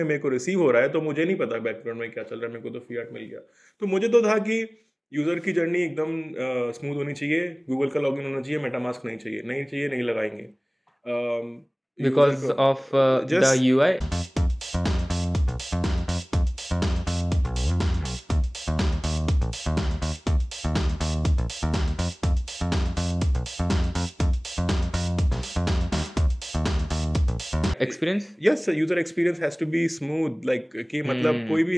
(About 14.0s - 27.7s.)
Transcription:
14.01 closed hi-hat
14.12 picked electric bass F2, open hi-hat
14.25 closed hi-hat
14.36 picked electric bass F2, kick, closed hi-hat
14.50 closed hi-hat
14.61 open hi-hat
14.74 picked electric bass F2
14.86 kick, snare, closed hi-hat
14.99 closed hi-hat
15.10 picked electric bass F2, open hi-hat
15.24 closed hi-hat
15.35 muted picked electric bass stroke, kick, closed hi-hat
15.48 picked electric bass B1, closed hi-hat
15.60 open hi-hat
15.72 picked electric bass F2, closed hi-hat
15.84 kick, snare, closed hi-hat
15.98 closed hi-hat
16.08 picked electric bass F2, open hi-hat
16.22 closed hi-hat
16.33 picked electric bass F2, kick, closed hi-hat
16.47 closed hi-hat
16.58 open hi-hat
16.71 picked electric bass F2, closed hi-hat
16.82 kick, snare, closed hi-hat
16.96 closed hi-hat
17.07 picked electric bass F2, open hi-hat
17.21 closed hi-hat
17.32 kick, closed hi-hat
17.45 picked electric bass B1, closed hi-hat
17.56 open hi-hat
17.69 picked electric bass F2, closed hi-hat
17.80 kick, snare, closed hi-hat
17.94 closed hi-hat
18.05 picked electric bass B1, open hi-hat
18.19 closed hi-hat
18.30 picked electric bass D#2, kick, closed hi-hat
18.44 closed hi-hat
18.55 open hi-hat
18.68 picked electric bass D#2, closed hi-hat
18.79 kick, snare, closed hi-hat
18.93 closed hi-hat
19.04 picked electric bass D#2, open hi-hat
19.17 closed hi-hat
19.28 muted picked electric bass stroke, kick, closed hi-hat
19.41 picked electric bass A#1, closed hi-hat
19.53 open hi-hat
19.66 picked electric bass D#2, closed hi-hat
19.77 kick, snare, closed hi-hat
19.91 closed hi-hat
20.02 picked electric bass D#2, open hi-hat
20.16 closed hi-hat
20.27 picked electric bass D#2, kick, closed hi-hat
20.40 closed hi-hat
20.51 open hi-hat
20.64 picked electric bass D#2, closed hi-hat
20.75 kick, snare, closed hi-hat
20.89 closed hi-hat
21.00 picked electric bass D#2, open hi-hat
21.14 closed hi-hat
21.25 kick, closed hi-hat
21.38 picked electric bass A#1, closed hi-hat
21.50 open hi-hat
21.63 picked electric bass D#2, closed hi-hat
21.74 kick, snare, closed hi-hat
21.88 closed hi-hat
21.99 picked electric bass F2, open hi-hat
22.12 closed hi-hat
22.23 picked electric bass F2, kick, closed hi-hat
22.37 closed hi-hat
22.48 open hi-hat
22.61 picked electric bass F2, closed hi-hat
22.72 kick, snare, closed hi-hat
22.86 closed hi-hat
22.97 picked electric bass F2, open hi-hat
23.10 closed hi-hat
23.21 muted picked electric bass stroke, kick, closed hi-hat
23.35 picked electric bass B1, closed hi-hat
23.46 open hi-hat
23.59 picked electric bass F2, closed hi-hat
23.70 kick, snare, closed hi-hat
23.84 closed hi-hat
23.95 picked electric bass F2, open hi-hat
24.09 closed hi-hat
24.20 picked electric bass F2, kick, closed hi-hat
24.33 closed hi-hat
24.45 open hi-hat
24.58 picked electric bass F2, closed hi-hat
24.69 kick, snare, closed hi-hat
24.83 closed hi-hat
24.94 picked electric bass F2, open hi-hat
25.07 closed hi-hat
25.18 kick, closed hi-hat
25.31 picked electric bass B1, snare, closed hi-hat
25.43 open hi-hat
25.56 picked electric bass F2, closed hi-hat
25.67 kick, snare, closed hi-hat
25.81 closed hi-hat
25.92 picked electric bass D#2, snare, open hi-hat
26.06 closed hi-hat
26.17 picked electric bass D#2, kick, closed hi-hat
26.30 closed hi-hat
26.42 open hi-hat
26.55 picked electric bass D#2, closed hi-hat
26.66 kick, snare, closed hi-hat
26.79 closed hi-hat
26.90 picked electric bass D#2, open hi-hat
27.04 closed hi-hat
27.15 muted picked electric bass stroke, kick, closed hi-hat
27.28 picked electric bass A#1, closed hi-hat
27.40 open hi-hat
27.53 picked electric bass D#2, closed hi-hat
27.64 kick, snare, closed hi-hat

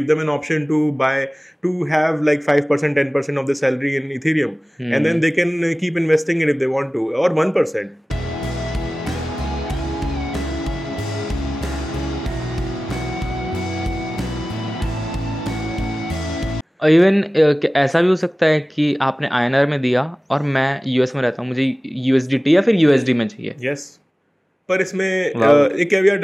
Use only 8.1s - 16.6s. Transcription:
Already playing: clean electric guitar E2 B2 E3 G#3 B3 E4, overdriven electric guitar E3, twelve-string acoustic guitar E3 E4
8.10 picked electric bass E1, overdriven electric guitar E3 G#3 B3 E4, twelve-string acoustic guitar G#4, lead electric guitar E5, kick, crash
8.42 picked electric bass B1, overdriven electric guitar E3 G#3 B3 E4, twelve-string acoustic guitar B3, crash
8.75 overdriven electric guitar G#3 B3 E4, twelve-string acoustic guitar G#4, kick, crash
9.05 picked electric bass E1, overdriven electric guitar E3 G#3 B3 E4, twelve-string acoustic guitar E4, lead electric guitar G#5, snare, crash
9.38 picked electric bass C#2, overdriven electric guitar E3 G#3 B3 E4, twelve-string acoustic guitar G#4, crash
9.68 picked electric bass C#2, overdriven electric guitar C#3 G#3, clean electric guitar E3, twelve-string acoustic guitar E3, lead electric guitar G#5, kick, crash
9.72 overdriven electric guitar C#4 E4
10.02 picked electric bass C#2, twelve-string acoustic guitar E3, overdriven electric guitar G#3 C#4 E4, kick, crash
10.19 lead electric guitar F#5
10.33 picked electric bass C#2, overdriven electric guitar C#3 G#3 C#4 E4, twelve-string acoustic guitar C#4, lead electric guitar E5, snare, crash
10.65 overdriven electric guitar C#3 G#3 C#4 E4, picked electric bass C#3, twelve-string acoustic guitar G#4, kick, crash
10.97 picked electric bass G#2, overdriven electric guitar C#3 G#3 C#4 E4, twelve-string acoustic guitar G#3, crash
11.29 picked electric bass C#2, overdriven electric guitar G#3 C#4 E4, twelve-string acoustic guitar G#4, kick, crash
11.61 picked electric bass C#2, overdriven electric guitar C#3 G#3 C#4 E4, twelve-string acoustic guitar C#4, snare, crash
11.92 picked electric bass C#2, overdriven electric guitar C#3 G#3 C#4 E4, twelve-string acoustic guitar G#4, crash
12.25 picked electric bass B1, overdriven electric guitar B2 E3 F#3 B3 E4, twelve-string acoustic guitar E3, clean electric guitar F#4, kick, crash
12.57 twelve-string acoustic guitar E3, overdriven electric guitar F#3 B3 E4, kick, crash
12.88 picked electric bass B1, overdriven electric guitar B2 E3 F#3 B3 E4, twelve-string acoustic guitar E4, lead electric guitar F#5, snare, crash
13.20 picked electric bass B1, overdriven electric guitar B2 E3 B3 E4, twelve-string acoustic guitar F#4, kick, crash
13.24 overdriven electric guitar F#3
13.52 picked electric bass F#2, overdriven electric guitar B2 E3 F#3 B3 E4, twelve-string acoustic guitar B3, lead electric guitar F#5, crash
13.84 overdriven electric guitar F#3 B3 E4, twelve-string acoustic guitar F#4, kick, crash
14.16 picked electric bass B1, overdriven electric guitar B2 E3 F#3 B3 E4, twelve-string acoustic guitar E4, lead electric guitar B5, snare, crash
14.49 picked electric bass A2, overdriven electric guitar B2 E3 F#3 B3 E4, twelve-string acoustic guitar F#4, crash
14.81 picked electric bass A1, overdriven electric guitar A2 E3 A3 C#4 E4, twelve-string acoustic guitar E3, clean electric guitar B3, lead electric guitar A5, kick, crash
15.13 picked electric bass A1, twelve-string acoustic guitar E3, overdriven electric guitar A3 C#4 E4, kick, crash
15.45 picked electric bass A1, overdriven electric guitar A2 E3 A3 C#4 E4, twelve-string acoustic guitar C#4, lead electric guitar F#5, snare, crash
15.77 overdriven electric guitar A2 E3 A3 C#4 E4, picked electric bass A2, twelve-string acoustic guitar A4, kick, crash
16.10 picked electric bass E2, overdriven electric guitar A2 E3 A3 C#4 E4, twelve-string acoustic guitar B3, lead electric guitar E5, crash
16.41 picked electric bass A1, overdriven electric guitar A3 C#4 E4, twelve-string acoustic guitar A4, kick, crash

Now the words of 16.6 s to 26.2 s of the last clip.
even ऐसा भी हो सकता है कि आपने आई में दिया और मैं यूएस में रहता हूँ मुझे यूएसडी या फिर यूएसडी में चाहिए। Yes yes. पर इसमें एक कैवियट